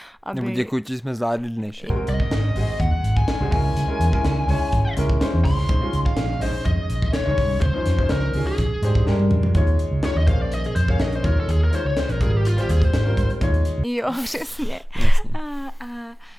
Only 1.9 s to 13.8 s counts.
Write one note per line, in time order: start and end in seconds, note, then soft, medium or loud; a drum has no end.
1.95 2.49 G#3 medium
1.95 2.49 C4 medium
1.95 2.49 F#4 medium
1.95 2.49 A#4 medium
1.95 muted fretless electric bass stroke soft
2.07 2.17 C2 medium
2.07 2.77 D#5 medium
2.07 closed hi-hat medium
2.20 kick medium
2.31 2.50 G#1 medium
2.31 snare loud
2.31 closed hi-hat medium
2.55 2.65 G#1 medium
2.55 3.31 G#3 medium
2.55 3.31 C4 medium
2.55 3.32 F#4 medium
2.55 3.32 G#4 medium
2.55 open hi-hat medium
2.69 muted fretless electric bass stroke soft
2.80 2.90 D#2 loud
2.80 3.14 F#5 loud
2.80 kick medium
2.80 closed hi-hat medium
2.92 muted fretless electric bass stroke soft
3.04 3.22 G#1 medium
3.04 closed hi-hat medium
3.17 3.51 G#5 medium
3.17 kick medium
3.28 snare loud
3.28 closed hi-hat medium
3.40 3.49 C2 medium
3.40 3.50 G#3 medium
3.40 3.52 C4 medium
3.40 3.53 F#4 medium
3.40 3.53 G#4 medium
3.52 3.71 C#2 medium
3.52 3.85 G#3 medium
3.52 3.85 C#4 medium
3.52 3.85 E4 medium
3.52 3.86 A#4 medium
3.52 4.93 G#5 medium
3.52 kick loud
3.52 open hi-hat medium
3.76 3.86 C#2 loud
3.76 closed hi-hat medium
3.88 4.10 G#3 medium
3.88 4.10 C#4 medium
3.88 4.10 E4 medium
3.88 4.11 A#4 medium
3.88 muted fretless electric bass stroke soft
4.00 4.10 E2 medium
4.00 closed hi-hat medium
4.11 4.44 G#3 medium
4.11 4.44 C#4 medium
4.11 4.45 E4 medium
4.11 4.45 A#4 loud
4.11 kick medium
4.24 4.43 C#2 medium
4.24 snare loud
4.24 closed hi-hat medium
4.48 4.58 C#2 medium
4.48 4.92 G#3 medium
4.48 4.92 C#4 medium
4.48 4.92 E4 medium
4.48 4.93 C#5 medium
4.48 open hi-hat medium
4.61 muted fretless electric bass stroke soft
4.72 4.83 G#1 loud
4.72 kick medium
4.72 closed hi-hat medium
4.85 muted fretless electric bass stroke soft
4.96 5.16 C#2 medium
4.96 5.18 G#3 medium
4.96 5.19 C#4 medium
4.96 5.19 E4 medium
4.96 5.19 A#4 loud
4.96 closed hi-hat medium
5.10 kick medium
5.20 5.64 G#3 medium
5.20 5.64 C#4 medium
5.20 5.65 E4 medium
5.20 5.65 C5 medium
5.20 snare loud
5.20 closed hi-hat medium
5.34 5.43 E2 medium
5.45 5.64 C#2 medium
5.45 5.97 C6 loud
5.45 kick medium
5.45 snare soft
5.45 open hi-hat medium
5.58 snare soft
5.69 5.79 A#1 loud
5.69 5.79 G#3 medium
5.69 5.80 C#4 medium
5.69 5.80 D#4 medium
5.69 5.81 C5 medium
5.69 kick loud
5.69 closed hi-hat medium
5.81 6.35 G#3 medium
5.81 6.35 C#4 medium
5.81 6.36 D#4 medium
5.81 6.36 F4 medium
5.93 6.03 C#2 medium
5.93 closed hi-hat medium
6.06 6.39 F5 medium
6.06 kick medium
6.17 6.36 A#1 medium
6.17 snare loud
6.17 closed hi-hat medium
6.40 6.51 A#1 medium
6.40 7.16 G#3 medium
6.40 7.17 C#4 medium
6.40 7.17 D#4 medium
6.40 6.65 C5 medium
6.40 7.17 D#5 medium
6.40 snare soft
6.40 open hi-hat medium
6.55 muted fretless electric bass stroke soft
6.65 6.75 F2 loud
6.65 7.13 D#5 loud
6.65 kick medium
6.65 closed hi-hat medium
6.79 muted fretless electric bass stroke soft
6.90 7.09 A#1 medium
6.90 closed hi-hat medium
7.02 kick medium
7.13 7.61 C#5 medium
7.13 snare loud
7.13 closed hi-hat medium
7.25 7.36 C#2 medium
7.25 7.62 G#3 medium
7.25 7.62 C#4 medium
7.25 7.62 D#4 medium
7.25 7.63 C#5 medium
7.37 7.57 C2 medium
7.37 kick medium
7.37 snare soft
7.37 open hi-hat medium
7.61 7.72 C#2 loud
7.61 8.12 C5 medium
7.61 kick loud
7.61 closed hi-hat medium
7.74 7.96 F3 medium
7.74 7.96 C#4 medium
7.74 7.96 D#4 medium
7.74 7.97 C5 medium
7.74 muted fretless electric bass stroke soft
7.86 7.96 F2 medium
7.86 snare soft
7.86 closed hi-hat medium
7.99 8.31 F3 medium
7.99 8.31 C#4 medium
7.99 8.31 D#4 medium
7.99 8.32 C5 medium
7.99 kick medium
8.09 8.29 C#2 medium
8.09 8.44 A#4 medium
8.09 snare loud
8.09 closed hi-hat medium
8.33 8.44 C#2 medium
8.33 8.59 F3 medium
8.33 8.59 C#4 medium
8.33 8.59 D#4 medium
8.33 8.60 G#4 medium
8.33 open hi-hat medium
8.47 9.03 G#4 medium
8.47 muted fretless electric bass stroke soft
8.58 8.68 A#1 loud
8.58 kick medium
8.58 closed hi-hat medium
8.71 muted fretless electric bass stroke soft
8.82 9.04 G#2 medium
8.82 9.05 G#3 medium
8.82 9.05 D4 medium
8.82 9.05 G4 medium
8.82 9.05 C5 medium
8.82 closed hi-hat medium
8.95 kick medium
9.06 9.29 G2 medium
9.06 9.50 G#3 medium
9.06 9.50 D4 medium
9.06 9.51 G4 medium
9.06 9.51 A#4 medium
9.06 snare medium
9.20 high tom medium
9.30 9.53 F2 medium
9.30 mid tom medium
9.43 floor tom medium
9.55 9.74 D#2 medium
9.55 9.98 G#3 medium
9.55 9.99 D#4 medium
9.55 9.99 F4 medium
9.55 9.99 C#5 medium
9.55 kick loud
9.55 closed hi-hat medium
9.67 closed hi-hat soft
9.79 closed hi-hat medium
9.91 10.01 C#2 medium
10.03 10.27 G#3 medium
10.03 10.27 D#4 medium
10.03 10.28 F4 medium
10.03 10.28 C#5 medium
10.03 10.17 C#5 medium
10.03 snare loud
10.03 closed hi-hat medium
10.15 10.25 D#2 medium
10.15 10.27 D#5 medium
10.27 10.65 A#1 medium
10.27 10.81 A#3 medium
10.27 10.82 C#4 medium
10.27 10.82 G#4 medium
10.27 10.82 C5 medium
10.27 10.41 F5 medium
10.27 kick medium
10.27 closed hi-hat medium
10.41 10.54 D5 medium
10.52 10.65 D#5 medium
10.52 closed hi-hat medium
10.64 10.76 G#4 soft
10.64 closed hi-hat soft
10.76 10.95 F2 medium
10.76 10.88 C5 medium
10.76 closed hi-hat medium
10.88 11.24 A#3 medium
10.88 11.24 C#4 medium
10.88 11.24 G#4 medium
10.88 11.22 C#5 medium
10.88 11.02 F5 medium
10.88 kick medium
10.99 11.19 A#1 medium
10.99 11.15 D#5 medium
10.99 snare loud
10.99 closed hi-hat medium
11.12 11.25 C5 medium
11.12 closed hi-hat soft
11.22 11.34 D#2 medium
11.22 11.66 G#3 medium
11.22 11.67 D#4 medium
11.22 11.67 F4 medium
11.22 11.37 A#4 medium
11.22 11.67 C#5 medium
11.22 kick loud
11.22 closed hi-hat medium
11.40 11.50 A4 medium
11.48 11.67 D#2 medium
11.48 11.62 G#4 medium
11.48 closed hi-hat medium
11.64 11.74 A#4 medium
11.71 12.15 G#3 medium
11.71 12.15 D#4 medium
11.71 12.16 F4 medium
11.71 11.86 C5 medium
11.71 12.16 C#5 medium
11.71 closed hi-hat medium
11.85 11.94 C#2 medium
11.85 11.99 C#5 medium
11.97 12.12 C5 medium
11.97 snare loud
11.97 closed hi-hat medium
12.09 12.18 A#1 medium
12.09 12.22 A#4 medium
12.09 closed hi-hat soft
12.20 12.58 G#1 medium
12.20 12.53 G3 medium
12.20 12.53 C4 medium
12.20 12.54 F4 medium
12.20 12.37 G#4 medium
12.20 12.54 A#4 medium
12.20 kick medium
12.20 closed hi-hat medium
12.37 12.46 G4 medium
12.45 12.61 F4 medium
12.45 closed hi-hat medium
12.56 13.00 G3 medium
12.56 13.00 C4 medium
12.56 13.00 F4 medium
12.56 13.01 C5 medium
12.56 closed hi-hat soft
12.61 12.70 G4 medium
12.69 12.88 D#2 medium
12.69 12.82 G#4 medium
12.69 closed hi-hat medium
12.82 13.28 C5 medium
12.82 kick medium
12.82 closed hi-hat soft
12.93 13.12 G#1 medium
12.93 snare loud
12.93 closed hi-hat medium
13.05 13.37 G3 medium
13.05 13.37 C4 medium
13.05 13.37 F4 medium
13.05 13.38 A#4 medium
13.17 13.27 G#2 medium
13.17 kick medium
13.17 closed hi-hat medium
13.30 closed hi-hat soft
13.41 13.60 D#2 loud
13.41 13.84 G#3 medium
13.41 13.84 D#4 medium
13.41 13.84 F4 medium
13.41 13.84 C#5 loud
13.41 kick loud
13.41 closed hi-hat medium
13.54 closed hi-hat soft
13.65 closed hi-hat medium
13.78 13.84 C#2 medium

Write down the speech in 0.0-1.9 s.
aby... Nebo děkuji ti, že jsme zvládli dnešek.